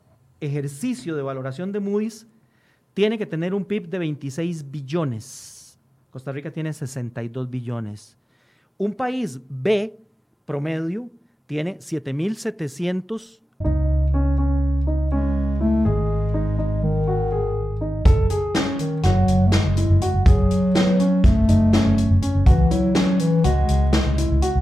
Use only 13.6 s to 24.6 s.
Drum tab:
HH |---------|---------|xxxxxxxxx|xxxxxxxxx|
SD |---------|---------|--o-o-o--|--o-o-o--|
BD |---------|---------|o--------|o---o----|

HH |xxxxxxxxx|
SD |--o---o--|
BD |o--------|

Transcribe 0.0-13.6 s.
ejercicio de valoración de Moody's tiene que tener un PIB de 26 billones. Costa Rica tiene 62 billones. Un país B promedio tiene 7.700